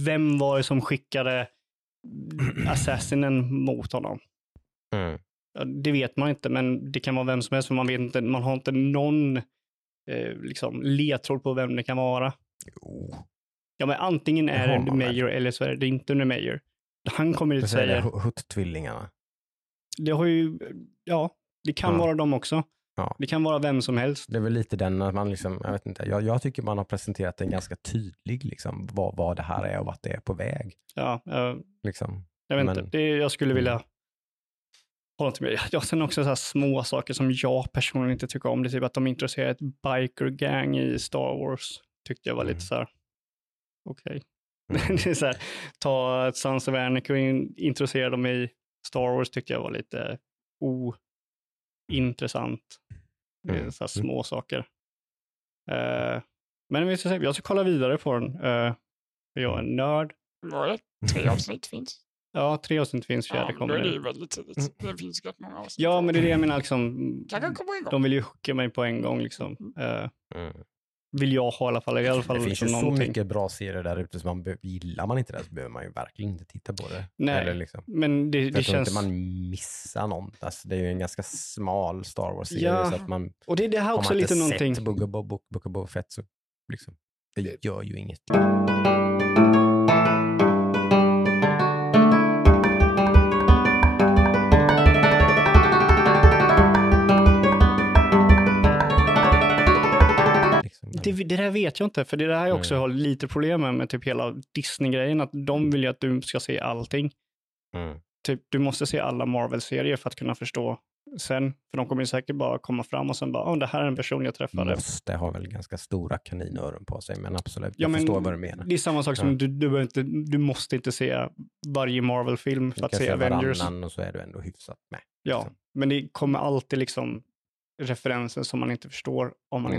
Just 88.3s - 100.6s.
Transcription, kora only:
<<
  \new Staff \with { instrumentName = "Kora" } { \time 12/8 \key g \lydian \tempo 4. = 117 e'8 r8 b'4. d''4 cis''4 a'8 b'4~ | b'8 r8 b'4. d''4 fis'4 d'8 e'4~ | e'8 d''8 g'4 b'8 cis''4 d''4. d''8 b'8~ | b'8 fis''16 e''16 d''16 e''16 fis''16 d''16 cis''16 d''16 e''16 g'16 a'16 g'16 fis'16 g'16 a'16 g'16 fis'16 g'16 a'16 g'16 fis'16 e'16~ |
e'16 r16 d''8 g'4 b'8 cis''4 d''8 e''4 d''8 b'8~ | b'8 r16 cis''16 d''16 e''16 fis''16 cis''16 d''16 e''16 fis''16 d''16 cis''16 b'16 a'16 cis''16 b'16 a'16 g'16 a'16 g'16 fis'16 e'8 | }
  \new Staff \with { instrumentName = "Kora" } { \clef bass \time 12/8 \key g \lydian g,4 r8 g4 r8 a,4 r8 e4 r8 | g,4 r8 g4 r8 d4 r8 a4 r8 | g,4 r8 g4 r8 b4 r8 g,4 r8 | d4 r8 d'4 r8 fis'4 r8 d4 r8 |
g,4 r8 g4 r8 b4 r8 g,4 r8 | d4 r8 d'4 r8 fis'4 r8 d4 r8 | }
>>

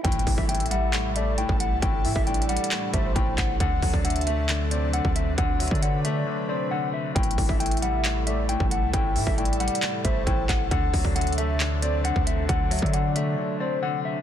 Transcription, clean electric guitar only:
\new Staff \with { instrumentName = "Clean electric guitar" } { \time 4/4 \key a \dorian \tempo 4 = 135 g''8. e''16 g''8 fis''4 e''8 g''8 fis''8 | g''8. e''16 g''8 fis''4 e''8 g''8 fis''8 | fis''8. d''16 fis''8 e''4 d''8 fis''8 e''8 | fis''8. d''16 fis''8 e''4 d''8 fis''8 e''8 |
g''8. e''16 g''8 fis''4 e''8 g''8 fis''8 | g''8. e''16 g''8 fis''4 e''8 g''8 fis''8 | fis''8. d''16 fis''8 e''4 d''8 fis''8 e''8 | fis''8. d''16 fis''8 e''4 d''8 fis''8 e''8 | }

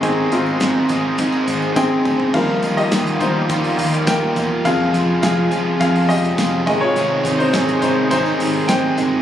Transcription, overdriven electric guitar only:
\new Staff \with { instrumentName = "Overdriven electric guitar" } { \time 4/4 \key aes \major \tempo 4 = 104 <aes, ees aes c' ees' aes'>8 <aes c' ees' aes'>8 <aes, ees aes c' ees' aes'>8 <aes c' ees' aes'>8 <aes c' ees' aes'>8 <aes c' ees' aes'>8 <aes, ees aes c' ees' aes'>8 <aes c' ees' aes'>8 | <ees g bes ees' f'>8 <bes ees' f'>8 <g bes ees' f'>8 <bes ees' f'>8 <ees g bes ees' f'>8 <bes ees' f'>8 <g bes ees' f'>8 <bes ees' f'>8 | <f, c f aes f' aes'>8 <f aes f' aes'>8 <f aes f' aes'>8 <f aes f' aes'>8 <f, c f aes f' aes'>8 <f aes f' aes'>8 <f aes f' aes'>8 <aes c' ees' aes'>8 | <aes, ees aes c' ees' aes'>8 <aes c' ees' aes'>8 <aes c' ees' aes'>8 <aes c' ees' aes'>8 <aes, ees aes c' ees' aes'>8 <aes c' ees' aes'>8 <aes c' ees' aes'>8 <aes c' ees' aes'>8 | }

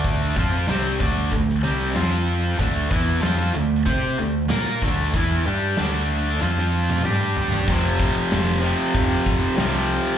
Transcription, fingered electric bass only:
\new Staff \with { instrumentName = "Fingered electric bass" } { \clef bass \time 4/4 \key d \minor \tempo 4 = 94 d,8 f,8 c,8 d,8 r8 c,8 f,4 | d,8 e,8 f,8 d,8 c8 d,8 bes,8 d,8 | e,8 g,8 d,4 f,4 g,4 | f,,4 f,,4 f,,8 f,,8 c,4 | }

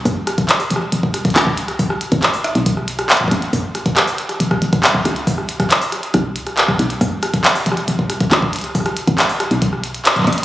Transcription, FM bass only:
\new Staff \with { instrumentName = "FM bass" } { \clef bass \time 4/4 \key cis \phrygian \tempo 4 = 138 fis,,4~ fis,,16 r16 e,,16 r16 e,,4 cis,4~ | cis,8 r16 gis,,8. r16 b,,4 r8. a,,16 r16 | fis,,4~ fis,,16 r8. e,,16 r16 e,,8. r16 cis,8~ | cis,8. r4 r16 b,,8 cis,8. r16 b,,16 r16 |
fis,,4~ fis,,16 r16 e,,16 r16 e,,4 cis,4~ | cis,8 r16 gis,,8. r16 b,,4 r8. a,,16 r16 | }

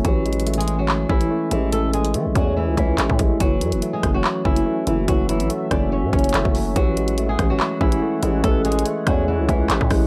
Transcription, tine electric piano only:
\new Staff \with { instrumentName = "Tine electric piano" } { \time 4/4 \key fis \minor \tempo 4 = 143 e8 gis8 a8 cis'4 cis'8 a8 gis8 | e8 gis8 a8 cis'4 cis'8 a8 gis8 | e8 fis8 a8 cis'4 cis'8 a8 fis8 | e8 fis8 a8 cis'4 cis'8 a8 fis8 |
e8 gis8 a8 cis'4 cis'8 a8 gis8 | e8 gis8 a8 cis'4 cis'8 a8 gis8 | }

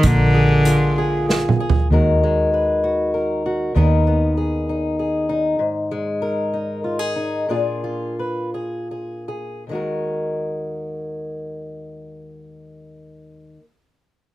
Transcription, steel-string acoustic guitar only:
\new Staff \with { instrumentName = "Steel-string acoustic guitar" } { \time 3/4 \key ees \minor \tempo 4 = 95 << { aes8 aes'8 f'8 aes'8 aes'8 aes'8 | <ees aes ges' bes'>8 aes8 ces''8 ges'8 bes'8 ges'8 | <dis b dis' ais'>8 b8 aes'8 dis'8 aes'8 dis'8 | r8 aes8 bes'8 ees'8 f'16 aes'16 ees'8 |
<d' f' aes'>8 f'8 ces''8 aes'8 aes'8 aes'8 | <ees aes ges' bes'>2.~ | <ees aes ges' bes'>2. | } \\ { bes,2. | ees,2. | dis,2. | aes,2. |
bes,2. | ees,2.~ | ees,2. | } >> }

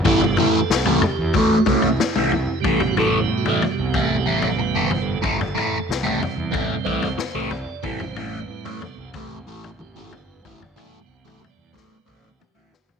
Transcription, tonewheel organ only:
<<
  \new Staff \with { instrumentName = "Tonewheel organ" } { \time 4/4 \key a \dorian \tempo 4 = 92 a'8 b'16 a'8. g'8 fis'8. e'8. e'8 | g'8 fis'16 e'8 fis'8 g'8 a'16 g'16 a'16 b'8 c''16 a'16~ | a'4~ a'16 r8. b'8 c''4 d''8 | c''8 b'4 a'8 r4 \tuplet 3/2 { g'8 a'8 b'8 } |
\tuplet 3/2 { c''8 d''8 e''8 fis''8 e''8 d''8 c''8 b'8 a'8 g'8 fis'8. r16 } | }
  \new Staff \with { instrumentName = "Tonewheel organ" } { \clef bass \time 4/4 \key a \dorian <c g b>8 r2. r8 | <c g b>1 | r4. <c g c'>4. r4 | <c g c' b'>4. <c g b>8 r2 |
r8 <c g b>2 <c g b>8 r4 | }
>>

